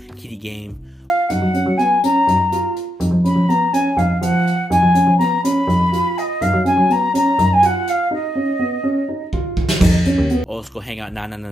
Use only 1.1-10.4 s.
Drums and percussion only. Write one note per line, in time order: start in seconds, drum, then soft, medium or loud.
1.30 closed hi-hat medium
1.54 closed hi-hat soft
1.79 closed hi-hat soft
2.04 closed hi-hat medium
2.28 closed hi-hat soft
2.52 closed hi-hat medium
2.76 closed hi-hat soft
3.00 closed hi-hat medium
3.25 closed hi-hat soft
3.50 closed hi-hat soft
3.74 closed hi-hat medium
3.98 closed hi-hat medium
4.22 closed hi-hat medium
4.47 closed hi-hat soft
4.71 closed hi-hat medium
4.95 closed hi-hat medium
5.20 closed hi-hat soft
5.45 closed hi-hat medium
5.69 closed hi-hat soft
5.93 closed hi-hat medium
6.18 closed hi-hat soft
6.42 closed hi-hat medium
6.66 closed hi-hat medium
6.90 closed hi-hat soft
7.15 closed hi-hat medium
7.39 closed hi-hat medium
7.63 closed hi-hat medium
7.87 closed hi-hat medium
9.33 kick soft
9.57 kick medium
9.68 snare medium
9.81 kick medium
9.81 crash medium
10.05 closed hi-hat medium
10.29 closed hi-hat soft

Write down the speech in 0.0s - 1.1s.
kitty game.